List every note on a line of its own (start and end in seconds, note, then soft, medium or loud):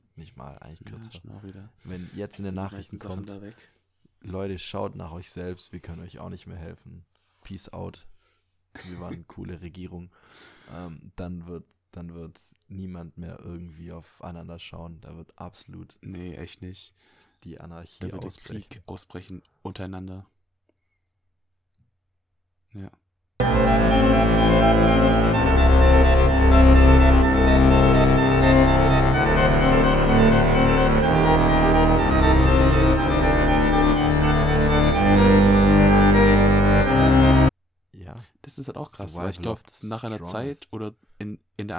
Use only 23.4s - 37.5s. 23.41 25.28 A1 medium
23.41 25.28 A2 medium
23.41 23.52 G5 loud
23.54 23.64 C5 medium
23.66 23.76 E5 medium
23.66 23.76 G5 medium
23.76 23.88 E3 medium
23.89 24.11 C4 medium
23.89 24.00 G5 medium
24.02 24.12 C5 medium
24.12 24.23 E5 medium
24.12 24.23 G5 medium
24.23 24.35 E3 medium
24.37 24.58 E3 medium
24.37 24.47 G5 medium
24.49 24.60 C5 medium
24.61 24.71 E5 medium
24.61 24.71 G5 medium
24.74 24.84 E3 medium
24.85 25.07 C4 medium
24.85 24.96 G5 medium
24.97 25.08 C5 medium
25.09 25.19 E5 medium
25.09 25.19 G5 medium
25.21 25.31 E3 medium
25.33 26.25 C1 loud
25.33 26.25 C2 loud
25.33 25.43 A5 loud
25.45 25.55 A4 medium
25.56 25.67 E5 medium
25.56 25.66 A5 medium
25.69 25.79 C3 medium
25.80 26.01 C4 medium
25.80 25.91 A5 medium
25.92 26.02 A4 medium
26.03 26.13 E5 medium
26.03 26.13 A5 medium
26.15 26.26 C3 medium
26.27 27.19 C1 medium
26.27 27.20 C2 medium
26.27 26.38 A5 loud
26.38 26.49 A4 medium
26.50 26.72 C4 medium
26.50 26.61 E5 medium
26.50 26.61 A5 loud
26.63 26.72 C3 medium
26.74 26.96 C3 medium
26.74 26.85 A5 loud
26.86 26.97 A4 medium
26.99 27.09 E5 medium
26.99 27.09 A5 medium
27.11 27.21 C3 medium
27.22 28.15 C1 medium
27.22 28.15 C2 loud
27.22 27.33 A5 loud
27.34 27.45 A4 medium
27.46 27.56 D#5 medium
27.46 27.56 A5 medium
27.58 27.68 C3 medium
27.69 27.91 C4 medium
27.69 27.80 A5 medium
27.81 27.92 A4 medium
27.93 28.03 D#5 medium
27.93 28.03 A5 medium
28.05 28.16 C3 medium
28.17 29.09 C1 loud
28.17 29.09 C2 loud
28.17 28.28 A5 loud
28.29 28.40 A4 medium
28.41 28.62 C4 medium
28.41 28.51 D#5 medium
28.41 28.51 A5 medium
28.54 28.64 C3 medium
28.65 28.86 C3 medium
28.65 28.76 A5 loud
28.78 28.88 A4 medium
28.89 28.99 D#5 medium
28.89 28.99 A5 medium
29.01 29.11 C3 medium
29.13 30.98 D1 medium
29.13 30.98 D2 medium
29.13 29.23 F#5 loud
29.24 29.35 A4 medium
29.36 29.46 C5 medium
29.36 29.46 F#5 medium
29.48 29.58 A2 medium
29.59 29.80 C4 medium
29.59 29.70 F#5 medium
29.71 29.81 A4 medium
29.83 29.93 C5 medium
29.83 29.93 F#5 medium
29.95 30.04 A2 medium
30.06 30.28 A2 medium
30.06 30.17 F#5 medium
30.18 30.29 A4 medium
30.30 30.40 C5 medium
30.30 30.40 F#5 medium
30.42 30.53 A2 medium
30.53 30.75 C4 medium
30.53 30.64 F#5 medium
30.66 30.77 A4 medium
30.76 30.87 C5 medium
30.76 30.87 F#5 medium
30.88 30.99 A2 medium
31.01 31.94 D#1 medium
31.01 31.94 D#2 medium
31.01 31.12 G5 loud
31.12 31.24 G4 medium
31.24 31.35 A#4 medium
31.24 31.35 G5 medium
31.36 31.47 A#2 medium
31.48 31.70 A#3 medium
31.48 31.60 G5 medium
31.60 31.71 G4 medium
31.73 31.84 A#4 medium
31.73 31.83 G5 medium
31.86 31.96 A#2 medium
31.98 32.92 C1 medium
31.98 32.93 C2 medium
31.98 32.08 A5 medium
32.10 32.19 D#4 medium
32.21 32.43 D#4 medium
32.21 32.32 A4 medium
32.21 32.32 A5 medium
32.34 32.45 C3 medium
32.45 32.68 C4 medium
32.45 32.56 A5 medium
32.58 32.69 D#4 medium
32.71 32.92 D#4 medium
32.71 32.82 A4 medium
32.71 32.82 A5 medium
32.84 32.94 C3 medium
32.96 33.91 D1 medium
32.96 33.91 D2 medium
32.96 33.07 G5 medium
33.09 33.19 D4 medium
33.21 33.43 D4 medium
33.21 33.31 A4 medium
33.21 33.31 G5 medium
33.34 33.44 A2 medium
33.46 33.67 A3 medium
33.46 33.57 G5 medium
33.60 33.69 D4 medium
33.71 33.91 D4 medium
33.71 33.81 A4 medium
33.71 33.81 G5 medium
33.83 33.93 A2 medium
33.95 34.89 D1 medium
33.95 34.89 D2 medium
33.95 34.06 F#5 medium
34.09 34.19 D4 medium
34.21 34.42 D4 medium
34.21 34.31 A4 medium
34.21 34.31 F#5 medium
34.33 34.43 A2 medium
34.46 34.66 A3 medium
34.46 34.56 F#5 medium
34.57 34.67 D4 medium
34.69 34.89 D4 medium
34.69 34.78 A4 medium
34.69 34.79 F#5 medium
34.81 34.90 A2 medium
34.93 36.81 G1 medium
34.93 36.80 G2 medium
34.93 35.14 G5 medium
35.04 35.15 D4 medium
35.16 35.26 A#3 medium
35.16 35.37 A#4 medium
35.28 35.38 D4 medium
35.40 35.51 D4 medium
35.53 35.63 D4 medium
35.65 35.86 D3 medium
35.78 35.88 D4 medium
35.89 35.99 D3 medium
35.89 36.10 G5 medium
35.99 36.10 D4 medium
36.13 36.23 A#3 medium
36.13 36.34 A#4 medium
36.25 36.34 D4 medium
36.36 36.46 D4 medium
36.48 36.58 D4 medium
36.61 36.81 D3 medium
36.73 36.83 D4 medium
36.85 37.49 C2 medium
36.85 37.49 C3 medium
36.85 37.06 G5 loud
36.98 37.07 D#4 medium
37.10 37.20 C4 medium
37.10 37.30 C5 medium
37.21 37.30 D#4 medium
37.32 37.44 D#4 medium
37.46 37.49 D#4 medium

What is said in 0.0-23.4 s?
Nicht mal, eigentlich kürzer. Ja, Wenn jetzt in den Nachrichten kommt, Leute, schaut nach euch selbst, wir können euch auch nicht mehr helfen. Peace out. Wir waren eine coole Regierung. Ähm, dann wird dann wird niemand mehr irgendwie aufeinander schauen. Da wird absolut. Nee, echt nicht. Die Anarchie da wird ausbrechen. Krieg ausbrechen untereinander. Ja.